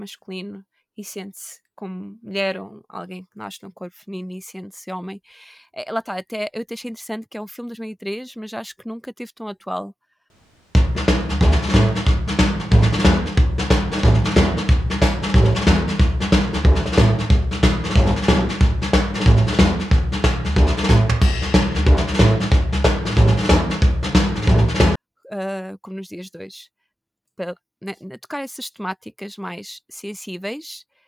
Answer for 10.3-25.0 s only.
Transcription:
10.75 upright bass D2, kick, snare
10.95 upright bass F#2, snare
11.08 upright bass B1, kick, snare, hi-hat pedal
11.28 upright bass D2, snare
11.41 upright bass D2, kick, snare
11.51 snare
11.62 muted upright bass stroke, snare
11.68 snare
11.73 upright bass A2, kick, snare, hi-hat pedal
11.94 muted upright bass stroke, snare
12.06 upright bass A1, kick, snare
12.27 upright bass C#2, snare
12.39 upright bass G1, kick, snare, hi-hat pedal
12.59 upright bass A1, snare
12.71 upright bass A1, kick, snare
12.82 snare
12.92 muted upright bass stroke, snare
12.99 snare
13.05 upright bass E2, kick, snare, hi-hat pedal
13.25 muted upright bass stroke, snare
13.37 upright bass A1, kick, snare
13.58 upright bass C#2, snare
13.70 upright bass G1, kick, snare, hi-hat pedal
13.90 upright bass A1, snare
13.98 snare
14.03 upright bass A1, kick, snare
14.14 snare
14.24 muted upright bass stroke, snare
14.30 snare
14.36 upright bass E2, kick, snare, hi-hat pedal
14.57 muted upright bass stroke, snare
14.69 upright bass A1, kick, snare
14.90 upright bass C#2, snare
15.01 upright bass G1, kick, snare, hi-hat pedal
15.22 upright bass A1, snare
15.28 snare
15.34 upright bass A1, kick, snare
15.44 snare
15.55 muted upright bass stroke, snare
15.61 snare
15.66 upright bass E2, kick, snare, hi-hat pedal
15.88 muted upright bass stroke, snare
15.99 upright bass D2, kick, snare
16.20 upright bass F#2, snare
16.32 upright bass B1, kick, snare, hi-hat pedal
16.52 upright bass D2, snare
16.64 upright bass D2, kick, snare
16.75 snare
16.85 muted upright bass stroke, snare
16.92 snare
16.97 upright bass A2, kick, snare, hi-hat pedal
17.18 muted upright bass stroke, snare
17.30 upright bass G1, kick, snare
17.51 upright bass B1, snare
17.63 upright bass E1, kick, snare, hi-hat pedal
17.83 upright bass G1, snare
17.90 snare
17.95 upright bass G1, kick, snare
18.06 snare
18.16 muted upright bass stroke, snare
18.22 snare
18.28 upright bass B1, kick, snare, hi-hat pedal
18.49 muted upright bass stroke, snare
18.61 upright bass A1, kick, snare
18.81 upright bass C#2, snare
18.93 upright bass G1, kick, snare, hi-hat pedal
19.13 upright bass A1, snare
19.20 snare
19.26 upright bass A1, kick, snare
19.37 snare
19.46 muted upright bass stroke, snare
19.53 snare
19.59 upright bass E2, kick, snare, hi-hat pedal
19.79 muted upright bass stroke, snare
19.91 upright bass D2, kick, snare
20.12 upright bass F#2, snare
20.24 upright bass B1, kick, snare, hi-hat pedal
20.44 upright bass D2, snare
20.56 upright bass D2, kick, snare
20.67 snare
20.77 muted upright bass stroke, snare
20.83 snare
20.89 upright bass A2, kick, snare, hi-hat pedal
21.09 muted upright bass stroke, floor tom
21.21 upright bass D2, kick, snare, crash
21.41 upright bass F#2, snare
21.54 upright bass B1, kick, snare, hi-hat pedal
21.74 upright bass D2, snare
21.86 upright bass D2, kick, snare
21.97 snare
22.07 muted upright bass stroke, snare
22.13 snare
22.19 upright bass A2, kick, snare, hi-hat pedal
22.40 muted upright bass stroke, snare
22.51 upright bass A1, kick, snare
22.72 upright bass C#2, snare
22.84 upright bass G1, kick, snare, hi-hat pedal
23.04 upright bass A1, snare
23.11 snare
23.16 upright bass A1, kick, snare
23.27 snare
23.36 muted upright bass stroke, snare
23.43 snare
23.49 upright bass E2, kick, snare, hi-hat pedal
23.69 muted upright bass stroke, snare
23.82 upright bass A1, kick, snare
24.03 upright bass C#2, snare
24.15 upright bass G1, kick, snare, hi-hat pedal
24.35 upright bass A1, snare
24.42 snare
24.47 upright bass A1, kick, snare
24.58 snare
24.68 muted upright bass stroke, snare
24.74 snare
24.80 upright bass E2, kick, snare, hi-hat pedal

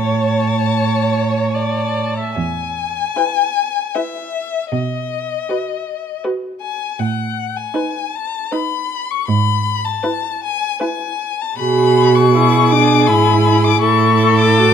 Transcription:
Already playing: cello A2, viola C#5, violin C#5 A5
0.69 viola C#5
1.52 viola D5, violin A5
2.18 viola E5
2.36 cello E2, violin G#5
3.16 viola E4, violin B4
3.95 viola E4, violin B4 E5
4.72 cello B2, violin D#5
5.49 viola F#4, violin B4
6.24 viola F#4, violin B4
6.61 violin G#5
6.99 cello A2, violin F#5
7.57 violin G#5
7.74 viola D#4, violin B4
8.15 violin A5
8.52 viola D#4, violin B4 B5
9.11 violin C#6
9.27 cello G#2, violin B5
9.84 violin A5
10.03 viola E4, violin B4
10.44 violin G#5
10.80 viola E4, violin B4 G#5
11.41 violin A5
11.58 cello B2, viola F#4, violin G#4 B5
12.15 violin C#6
12.34 viola E4, violin G#4
12.71 viola D4, violin D6
13.07 cello G#2, viola E4, violin B5
13.64 violin D6
13.81 cello A2, viola E4, violin A4 C#6
14.39 violin D6
14.57 viola F#4

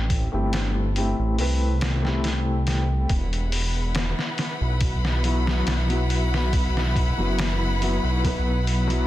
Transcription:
Already playing: detuned saw bass A1, felt piano A3 C4 E4 G4
0.10 kick, open hi-hat
0.32 detuned saw bass G1, felt piano A3 C4 E4 G4
0.53 snare, open hi-hat
0.96 felt piano A3 C4 E4 G4, open hi-hat
1.19 detuned saw bass A1
1.38 detuned saw bass C2, felt piano A3 C4 E4 B4, open hi-hat
1.81 snare, open hi-hat
2.02 felt piano A3 C4 E4, snare
2.07 felt piano G4
2.24 snare, open hi-hat
2.67 snare, open hi-hat
3.09 detuned saw bass E1, violin section E4 B4 F#5 B5, kick, open hi-hat
3.33 closed hi-hat
3.52 open hi-hat
3.95 snare, open hi-hat
4.19 snare
4.38 snare, open hi-hat
4.61 detuned saw bass B1
4.81 kick, open hi-hat
5.05 snare
5.23 felt piano F#3 B3 E4 F#4, open hi-hat
5.46 felt piano F#3 B3 E4 F#4, snare
5.67 detuned saw bass B1, snare, open hi-hat
5.87 felt piano F#3 B3 E4, closed hi-hat
5.92 felt piano F#4
6.10 open hi-hat
6.34 snare
6.53 kick, open hi-hat
6.77 snare
6.96 kick, open hi-hat
7.18 detuned saw bass F#1, felt piano F#3 B3 E4 F#4
7.39 snare, open hi-hat
7.81 felt piano F#3 B3 E4 F#4, open hi-hat
8.04 detuned saw bass B1
8.23 felt piano F#3 B3 E4 B4, kick, open hi-hat
8.67 open hi-hat
8.87 felt piano F#3 B3 E4, closed hi-hat
8.92 felt piano F#4

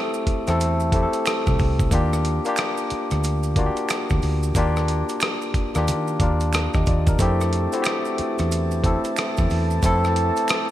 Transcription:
Already playing: tine electric piano A3 C4 E4 F#4 G4 A4
0.14 maracas
0.27 muted fingered electric bass stroke, kick, closed hi-hat
0.47 fingered electric bass E2, tine electric piano A3 C4 E4 A4, cross-stick, closed hi-hat, maracas
0.60 closed hi-hat, maracas
0.80 maracas
0.92 tine electric piano A3 C4 E4 G4, kick, closed hi-hat
1.03 tine electric piano A4
1.13 closed hi-hat, maracas
1.26 finger snap, cross-stick, closed hi-hat, maracas
1.46 fingered electric bass C2, kick, cross-stick, maracas
1.59 fingered electric bass C2, kick, open hi-hat, maracas
1.79 kick, maracas
1.91 fingered electric bass D#2, tine electric piano A#3 D4 F4 G4, kick, closed hi-hat, maracas
2.13 cross-stick, maracas
2.25 closed hi-hat
2.45 tine electric piano A#3 D4 F4 G4, closed hi-hat, maracas
2.56 finger snap, cross-stick, closed hi-hat, maracas
2.77 maracas
2.90 muted fingered electric bass stroke, closed hi-hat
3.11 fingered electric bass D2, cross-stick, closed hi-hat, maracas
3.23 closed hi-hat, maracas
3.43 maracas
3.56 tine electric piano A#3 D4 F4 F#4, kick, closed hi-hat
3.66 tine electric piano G4
3.76 closed hi-hat, maracas
3.89 finger snap, cross-stick, closed hi-hat, maracas
4.09 fingered electric bass D2, kick, cross-stick, maracas
4.22 fingered electric bass D2, open hi-hat, maracas
4.43 maracas
4.55 fingered electric bass D#2, tine electric piano A#3 D4 F4, kick, closed hi-hat, maracas
4.59 tine electric piano G4
4.76 cross-stick, maracas
4.88 closed hi-hat
5.09 closed hi-hat, maracas
5.20 finger snap, cross-stick, closed hi-hat, maracas
5.42 maracas
5.54 muted fingered electric bass stroke, kick, closed hi-hat
5.75 fingered electric bass D#2, tine electric piano A#3 D4 F4 G4, cross-stick, closed hi-hat, maracas
5.88 fingered electric bass D#3, closed hi-hat, maracas
6.07 maracas
6.20 fingered electric bass D#2, tine electric piano A#3 D4 F4 A#4, kick, closed hi-hat
6.40 closed hi-hat, maracas
6.53 finger snap, cross-stick, closed hi-hat, maracas
6.73 fingered electric bass D#2, tine electric piano G4 D#5, kick, cross-stick, maracas
6.86 fingered electric bass D#2, tine electric piano F4 D5, kick, closed hi-hat, maracas
7.07 tine electric piano D4 A#4, kick, closed hi-hat, maracas
7.19 fingered electric bass F2, woodwind section E3 E4 G4 A5, tine electric piano A3 C4 E4 G4, kick, closed hi-hat, maracas
7.41 cross-stick, maracas
7.53 closed hi-hat
7.72 tine electric piano A3 C4 E4 F#4, closed hi-hat, maracas
7.82 tine electric piano G4, finger snap, closed hi-hat, maracas
7.87 cross-stick
8.05 maracas
8.18 muted fingered electric bass stroke, closed hi-hat
8.38 fingered electric bass E2, cross-stick, closed hi-hat, maracas
8.51 closed hi-hat, maracas
8.71 maracas
8.84 tine electric piano A3 C4 E4 A4, kick, closed hi-hat
9.04 closed hi-hat, maracas
9.16 finger snap, cross-stick, closed hi-hat, maracas
9.37 fingered electric bass E2, kick, cross-stick, maracas
9.50 fingered electric bass E2, open hi-hat, maracas
9.70 maracas
9.82 fingered electric bass F2, tine electric piano A3 C4 E4 A4, kick, closed hi-hat, maracas
10.04 cross-stick, maracas
10.16 closed hi-hat
10.36 closed hi-hat, maracas
10.48 finger snap, cross-stick, closed hi-hat, maracas

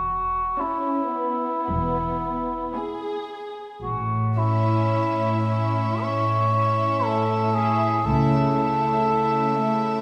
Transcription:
Already playing: double bass section E1, cello section E2, cor anglais F#4
0.60 violin section C#4 A5, viola section C#4, cor anglais E4
1.14 violin section B3
1.69 double bass section E1, cello section E2
2.75 viola section B3, violin section G#4 G#5
3.83 double bass section A1, cello section A2, cor anglais F#4
4.37 viola section C#4, cor anglais E4, violin section E4 E5
4.92 cello section A2
5.46 viola section C#4, violin section E4 E5
6.02 cello section A2, cor anglais C#5
6.54 viola section C#4, violin section E4 E5
7.05 cello section A2, cor anglais A4
7.54 viola section C#4, violin section E4 E5, cor anglais G#4
8.05 double bass section C#2, cello section C#3, viola section A3, violin section E4 E5, cor anglais A4
8.57 viola section A3, violin section E4 E5
9.09 cello section C#3
9.60 viola section A3, violin section E4 E5

